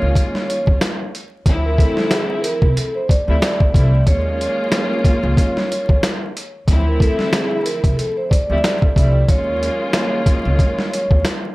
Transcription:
Already playing: D#2 F#3 G#3 A#3 C#4 F4 C#5
0.02 C#2
0.15 kick, closed hi-hat
0.35 snare
0.48 C#5, closed hi-hat
0.67 D#2, kick
0.81 snare, closed hi-hat
1.15 closed hi-hat
1.46 D2 E3 F3 C4 E4, kick, closed hi-hat
1.65 A#4
1.78 A4, kick, closed hi-hat
1.97 snare
2.10 G#4, snare, closed hi-hat
2.42 A#4, closed hi-hat
2.62 C2, kick
2.77 A4, closed hi-hat
2.95 C5
3.08 D5, kick, closed hi-hat
3.27 D2 F3 G3 A3 C4 E4
3.39 D2 F3 G3 A3 C4 E4, snare, closed hi-hat
3.60 kick
3.72 C2 D2 F3 G3 A3 C4 E4, kick, closed hi-hat
4.07 D#2 F#3 G#3 A#3 C#4 F4 C#5, kick, closed hi-hat
4.41 closed hi-hat
4.72 snare, closed hi-hat
5.04 kick, closed hi-hat
5.23 C#2
5.37 kick, closed hi-hat
5.57 snare
5.71 C#5, closed hi-hat
5.89 D#2, kick
6.03 snare, closed hi-hat
6.37 closed hi-hat
6.68 D2 E3 F3 C4 E4, kick, closed hi-hat
6.87 A#4
7.00 A4, kick, closed hi-hat
7.19 snare
7.33 G#4, snare, closed hi-hat
7.64 A#4, closed hi-hat
7.84 C2, kick, closed hi-hat
7.97 A4, closed hi-hat
8.17 C5
8.30 D5, kick, closed hi-hat
8.49 D2 F3 G3 A3 C4 E4
8.61 D2 F3 G3 A3 C4 E4, snare, closed hi-hat
8.82 kick
8.94 C2 D2 F3 G3 A3 C4 E4, kick, closed hi-hat
9.28 D#2 F#3 G#3 A#3 C#4 F4 C#5, kick, closed hi-hat
9.63 closed hi-hat
9.93 snare, closed hi-hat
10.26 kick, closed hi-hat
10.45 C#2
10.59 kick, closed hi-hat
10.79 snare
10.92 C#5, closed hi-hat
11.11 D#2, kick
11.25 snare, closed hi-hat

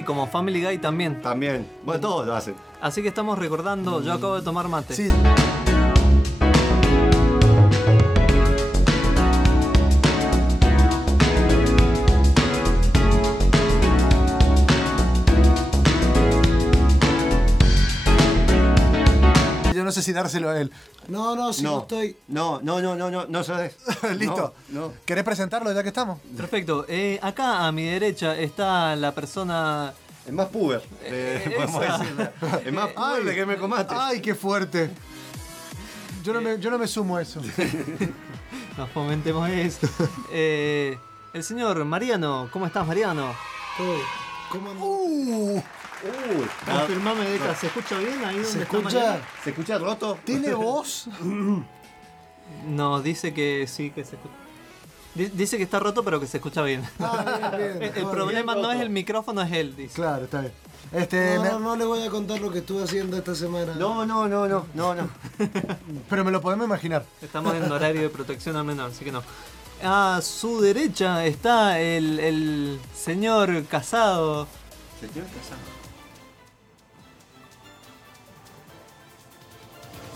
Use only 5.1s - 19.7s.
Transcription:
5.10 C#2
5.24 A3 C#4 D#4 F#4
5.37 snare, clap, closed hi-hat
5.66 B1 A3 C#4 D#4 F#4, closed hi-hat
5.96 C#2, kick, closed hi-hat
6.25 closed hi-hat
6.41 C#2 B3 D#4 E4 F#4
6.54 snare, clap, closed hi-hat
6.70 B1
6.82 A1 B3 C#4 E4 G#4, kick, closed hi-hat
7.12 kick, closed hi-hat
7.41 A2, kick, closed hi-hat
7.58 G#2
7.71 F#4 B4, snare
7.87 A2 G#4 C#5
8.00 mid tom
8.16 E1 B4 E5, floor tom
8.28 F#1 A3 C#4 E4 G#4, kick, closed hi-hat
8.45 closed hi-hat
8.58 closed hi-hat
8.74 F#1, closed hi-hat
8.86 A3 C#4 E4 B4, snare, clap
9.03 E1, closed hi-hat
9.16 B1 A3 C#4 D#4 F#4, closed hi-hat
9.33 closed hi-hat
9.45 kick, closed hi-hat
9.62 closed hi-hat
9.75 C#2, kick, closed hi-hat
9.91 closed hi-hat
10.03 A3 C#4 D#4 F#4, snare, clap
10.21 closed hi-hat
10.32 B1, closed hi-hat
10.50 closed hi-hat
10.61 C#2 B3 D#4 E4 F#4, kick, closed hi-hat
10.79 closed hi-hat
10.91 closed hi-hat
11.07 C#2, closed hi-hat
11.19 B3 D#4 E4 G#4, snare, clap
11.36 B1, closed hi-hat
11.49 A1 B3 C#4 E4 G#4, closed hi-hat
11.66 closed hi-hat
11.78 kick, closed hi-hat
11.95 closed hi-hat
12.08 C#2, kick, closed hi-hat
12.24 closed hi-hat
12.36 B3 C#4 E4 G#4, snare, clap
12.54 closed hi-hat
12.65 E1, closed hi-hat
12.83 closed hi-hat
12.94 F#1 A3 C#4 E4 G#4, kick, closed hi-hat
13.11 closed hi-hat
13.24 closed hi-hat
13.40 F#1, closed hi-hat
13.53 A3 C#4 E4 G#4, snare, clap
13.69 E1, closed hi-hat
13.82 B1 A3 C#4 D#4 F#4, closed hi-hat
13.99 closed hi-hat
14.11 kick, closed hi-hat
14.27 closed hi-hat
14.40 C#2, kick, closed hi-hat
14.56 closed hi-hat
14.69 A3 C#4 D#4 F#4, snare, clap
14.86 closed hi-hat
14.98 B1, closed hi-hat
15.15 closed hi-hat
15.27 C#2 B3 D#4 E4 F#4, kick, closed hi-hat
15.44 closed hi-hat
15.56 closed hi-hat
15.73 C#2, closed hi-hat
15.86 B3 D#4 E4 F#4, snare, clap
16.02 B1, closed hi-hat
16.15 A1 B3 C#4 E4 G#4, closed hi-hat
16.31 closed hi-hat
16.43 kick, closed hi-hat
16.60 closed hi-hat
16.73 C#2, kick, closed hi-hat
16.89 closed hi-hat
17.02 B3 C#4 E4 A4, snare, clap
17.19 closed hi-hat
17.31 E1, closed hi-hat
17.48 closed hi-hat
17.60 F#1, kick, crash
17.77 closed hi-hat
17.89 closed hi-hat
18.06 F#1 A3 C#4 E4 G#4, closed hi-hat
18.18 snare, clap, closed hi-hat
18.35 E1
18.48 B1 A3 C#4 D#4 F#4, closed hi-hat
18.77 kick, closed hi-hat
18.93 A3 C#4 D#4 F#4
19.06 C#2, kick, closed hi-hat
19.22 A3 C#4 D#4 F#4
19.35 snare, clap, closed hi-hat
19.64 B1 A3 C#4 D#4 F#4, closed hi-hat

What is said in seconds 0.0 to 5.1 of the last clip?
como Family Guy también. También. Bueno, todos lo hacen. Así que estamos recordando, yo acabo de tomar mate. Sí,